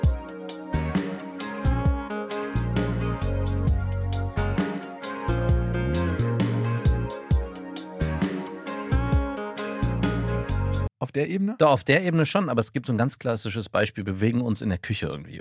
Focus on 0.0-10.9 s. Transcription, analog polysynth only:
X:1
M:4/4
L:1/8
Q:"Swing 16ths" 1/4=66
K:Bbm
V:1 name="Analog polysynth"
[G,DEB]3 [A,DBc]4- [A,DBc] | [G,DBf]3 [A,DBc]4- [A,DBc] | [G,DEB]3 [A,DBc]4- [A,DBc] |]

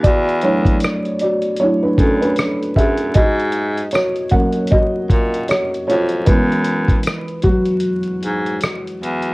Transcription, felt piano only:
X:1
M:4/4
L:1/16
Q:"Swing 16ths" 1/4=77
K:G#phr
V:1 name="Felt piano"
[F=d]2 [Ec]4 [Fd]2 [Ec] [=DB] [CA] [DB]3 [Ge]2 | [Fd]4 [Fc]2 [^Af]2 [Fd]4 [Fc]2 [^Ec]2 | [EB]4 z2 [F,F]8 z2 |]
V:2 name="Felt piano"
z2 [F,A,=D]6 [F,A,D]2 z6 | z6 [F,^A,C]6 z4 | [E,G,B,]16 |]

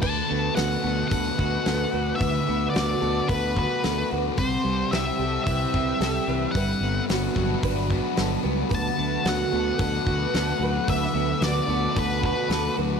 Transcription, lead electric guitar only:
X:1
M:4/4
L:1/8
Q:1/4=111
K:Dmix
V:1 name="Lead electric guitar"
a2 f2 f4 | e2 d2 B B2 z | c2 e2 e4 | f2 z6 |
a2 f2 f4 | e2 d2 B B2 z |]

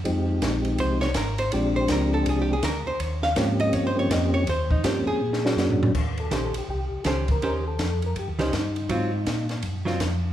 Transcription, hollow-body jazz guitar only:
X:1
M:4/4
L:1/16
Q:"Swing" 1/4=163
K:Ebmix
V:1 name="Hollow-body jazz guitar"
z8 c2 d2 B2 c2 | =d2 c2 B2 =A2 (3_A2 G2 A2 B2 c2 | d2 f2 z2 e2 (3d2 c2 d2 e2 d2 | c2 E2 G2 A8- A z |
z4 [E,DGc]2 z6 [E,DGc]2 z2 | [E,DGc]2 z8 [E,DGc]2 z4 | [_G,CF]2 z8 [G,CF]2 z4 |]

